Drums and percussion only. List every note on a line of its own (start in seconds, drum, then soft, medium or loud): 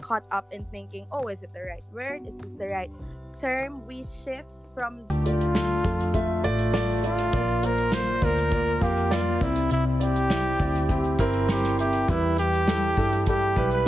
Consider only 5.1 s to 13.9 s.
5.10 closed hi-hat soft
5.26 closed hi-hat medium
5.41 closed hi-hat soft
5.55 snare medium
5.70 closed hi-hat soft
5.84 kick medium
5.84 closed hi-hat medium
6.00 closed hi-hat soft
6.14 kick medium
6.14 closed hi-hat medium
6.44 closed hi-hat medium
6.59 closed hi-hat soft
6.74 snare loud
6.89 closed hi-hat soft
7.04 closed hi-hat medium
7.18 closed hi-hat soft
7.33 kick medium
7.33 closed hi-hat medium
7.49 closed hi-hat soft
7.63 closed hi-hat medium
7.78 closed hi-hat soft
7.92 snare loud
8.07 closed hi-hat soft
8.22 kick medium
8.22 closed hi-hat medium
8.38 closed hi-hat soft
8.52 kick medium
8.52 closed hi-hat medium
8.67 closed hi-hat soft
8.81 kick medium
8.81 closed hi-hat medium
8.97 closed hi-hat soft
9.12 snare loud
9.41 kick medium
9.41 closed hi-hat medium
9.56 closed hi-hat soft
9.71 closed hi-hat medium
10.01 closed hi-hat medium
10.16 closed hi-hat soft
10.30 snare medium
10.60 kick medium
10.60 closed hi-hat medium
10.76 closed hi-hat soft
10.89 kick medium
10.89 closed hi-hat medium
11.04 closed hi-hat soft
11.19 kick medium
11.19 closed hi-hat medium
11.34 closed hi-hat soft
11.49 snare loud
11.64 snare soft
11.79 closed hi-hat medium
11.93 closed hi-hat soft
12.08 kick loud
12.08 closed hi-hat medium
12.23 closed hi-hat soft
12.38 closed hi-hat medium
12.54 closed hi-hat soft
12.68 snare loud
12.82 closed hi-hat soft
12.97 kick medium
12.97 closed hi-hat medium
13.13 closed hi-hat soft
13.26 kick medium
13.26 closed hi-hat medium
13.41 closed hi-hat soft
13.56 kick medium
13.56 closed hi-hat medium
13.71 closed hi-hat soft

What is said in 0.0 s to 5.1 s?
caught up in thinking oh is it the right word? Is this the right term? We shift from